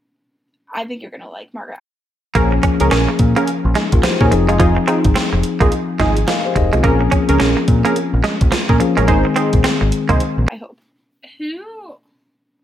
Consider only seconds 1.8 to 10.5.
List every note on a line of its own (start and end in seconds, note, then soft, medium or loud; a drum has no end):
2.35 2.58 A#1 loud
2.35 3.17 F3 medium
2.35 2.47 A#3 medium
2.35 3.17 A#3 medium
2.35 2.53 C#4 medium
2.35 3.17 C#4 medium
2.35 2.53 G#4 medium
2.35 3.18 G#4 medium
2.35 2.54 A#4 loud
2.35 kick loud
2.35 closed hi-hat medium
2.52 muted clean electric guitar stroke soft
2.63 2.76 C#4 medium
2.63 kick medium
2.63 closed hi-hat medium
2.80 2.90 C#2 medium
2.80 2.90 C#4 medium
2.80 2.90 G#4 medium
2.80 2.91 A#4 medium
2.80 closed hi-hat medium
2.91 3.05 A#1 medium
2.91 3.04 C#4 medium
2.91 3.09 C#4 medium
2.91 3.10 G#4 medium
2.91 3.10 A#4 medium
2.91 snare loud
2.91 closed hi-hat medium
3.09 muted clean electric guitar stroke soft
3.19 3.33 A#2 medium
3.19 kick medium
3.19 closed hi-hat medium
3.36 3.44 A#3 medium
3.36 3.49 C#4 medium
3.36 3.49 G#4 medium
3.36 3.49 A#4 medium
3.36 closed hi-hat medium
3.47 closed hi-hat medium
3.65 3.74 A#1 loud
3.75 3.88 G#3 medium
3.75 3.92 D#4 medium
3.75 3.92 G#4 medium
3.75 snare medium
3.75 closed hi-hat medium
3.92 4.02 A#1 medium
3.92 4.03 F4 medium
3.92 4.03 A#4 medium
3.92 kick medium
3.92 closed hi-hat medium
4.03 4.16 F3 medium
4.03 4.20 G4 medium
4.03 4.20 C5 medium
4.03 snare loud
4.03 closed hi-hat medium
4.21 4.30 A#2 medium
4.21 4.33 C#4 medium
4.21 4.31 D#4 medium
4.21 4.33 G#4 medium
4.21 4.32 G#4 medium
4.21 4.33 A#4 medium
4.21 kick medium
4.31 4.77 F1 medium
4.31 5.22 F3 medium
4.31 5.23 C4 medium
4.31 5.23 D#4 medium
4.31 5.23 G#4 loud
4.31 muted clean electric guitar stroke soft
4.31 closed hi-hat medium
4.48 4.56 G#3 medium
4.48 4.58 D#4 medium
4.48 4.58 F4 medium
4.48 4.59 G#4 medium
4.48 closed hi-hat soft
4.59 4.72 F3 medium
4.59 4.78 D#4 medium
4.59 4.78 F4 medium
4.59 4.78 G#4 medium
4.59 kick loud
4.59 closed hi-hat medium
4.77 muted clean electric guitar stroke soft
4.87 5.00 C4 medium
4.87 5.06 D#4 medium
4.87 5.06 F4 medium
4.87 5.06 G#4 medium
4.87 closed hi-hat medium
5.04 5.14 G#1 medium
5.04 kick medium
5.04 closed hi-hat medium
5.15 5.28 C4 medium
5.15 snare loud
5.15 closed hi-hat medium
5.33 5.42 F1 medium
5.33 muted clean electric guitar stroke soft
5.43 closed hi-hat medium
5.60 5.70 A#1 medium
5.60 5.68 A#3 medium
5.60 5.73 D#4 medium
5.60 5.73 F4 medium
5.60 5.74 G#4 medium
5.60 kick medium
5.60 closed hi-hat medium
5.72 closed hi-hat medium
5.99 6.22 G#1 loud
5.99 6.12 G#3 medium
5.99 6.18 D#4 medium
5.99 6.18 F4 medium
5.99 6.18 G#4 medium
5.99 6.26 G#5 medium
5.99 kick medium
5.99 snare medium
5.99 closed hi-hat medium
6.17 closed hi-hat medium
6.28 6.40 F3 medium
6.28 6.45 A#4 medium
6.28 6.44 D#5 medium
6.28 6.54 F5 medium
6.28 snare loud
6.28 closed hi-hat medium
6.45 6.56 G4 medium
6.45 6.55 C5 medium
6.56 6.70 F1 medium
6.56 6.73 D#4 medium
6.56 6.72 G#4 medium
6.56 6.82 D#5 medium
6.56 muted clean electric guitar stroke soft
6.56 kick medium
6.56 closed hi-hat medium
6.73 6.82 B1 medium
6.73 6.81 G#3 medium
6.73 7.00 C4 medium
6.73 7.00 F4 medium
6.73 closed hi-hat soft
6.83 7.07 A#1 loud
6.83 7.66 F3 medium
6.83 6.96 A#3 medium
6.83 7.66 A#3 medium
6.83 7.02 C#4 medium
6.83 7.66 C#4 medium
6.83 7.02 G#4 medium
6.83 7.66 G#4 medium
6.83 7.02 A#4 loud
6.83 kick loud
6.83 closed hi-hat medium
7.01 muted clean electric guitar stroke soft
7.11 7.24 C#4 medium
7.11 kick medium
7.11 closed hi-hat medium
7.29 7.38 C#2 medium
7.29 7.39 C#4 medium
7.29 7.39 G#4 medium
7.29 7.39 A#4 medium
7.29 closed hi-hat medium
7.40 7.54 A#1 medium
7.40 7.52 C#4 medium
7.40 7.58 C#4 medium
7.40 7.58 G#4 medium
7.40 7.58 A#4 medium
7.40 snare medium
7.40 closed hi-hat medium
7.57 muted clean electric guitar stroke soft
7.68 7.82 A#2 medium
7.68 kick medium
7.68 closed hi-hat medium
7.85 7.93 A#3 medium
7.85 7.98 C#4 medium
7.85 7.98 G#4 medium
7.85 7.98 A#4 medium
7.85 closed hi-hat medium
7.96 closed hi-hat medium
8.14 8.22 A#1 medium
8.24 8.36 G#3 medium
8.24 snare medium
8.24 closed hi-hat medium
8.41 8.50 A#1 medium
8.41 kick medium
8.41 closed hi-hat medium
8.52 8.64 F3 medium
8.52 snare loud
8.52 closed hi-hat medium
8.69 8.78 A#2 medium
8.69 8.82 C#4 medium
8.69 8.82 G#4 medium
8.69 8.82 A#4 medium
8.69 kick loud
8.80 9.02 F3 medium
8.80 9.02 A#3 medium
8.80 9.02 C#4 medium
8.80 9.03 G#4 medium
8.80 muted clean electric guitar stroke soft
8.80 closed hi-hat medium
8.97 9.06 A1 medium
8.97 9.05 G#3 medium
8.97 9.10 C#4 medium
8.97 9.07 G#4 medium
8.97 9.10 A#4 medium
8.97 closed hi-hat soft
9.08 9.22 G#1 loud
9.08 9.90 D#3 medium
9.08 9.20 G#3 medium
9.08 9.90 G#3 medium
9.08 9.16 A#3 medium
9.08 9.26 D#4 medium
9.08 9.26 G#4 medium
9.08 9.91 G#4 medium
9.08 9.26 C5 loud
9.08 kick loud
9.08 closed hi-hat medium
9.16 9.94 C4 medium
9.25 muted clean electric guitar stroke soft
9.36 9.48 C4 medium
9.36 9.54 D#4 medium
9.36 9.54 G#4 medium
9.36 9.54 C5 medium
9.36 closed hi-hat medium
9.53 9.62 A#1 medium
9.53 kick medium
9.53 closed hi-hat medium
9.64 9.76 C4 medium
9.64 snare loud
9.64 closed hi-hat medium
9.81 9.90 G#1 medium
9.81 muted clean electric guitar stroke soft
9.92 closed hi-hat medium
10.09 10.18 C2 medium
10.09 10.17 A#3 medium
10.09 10.22 D#4 medium
10.09 10.22 G#4 medium
10.09 10.22 C5 medium
10.09 kick medium
10.09 closed hi-hat medium
10.20 closed hi-hat medium
10.38 10.47 A#1 medium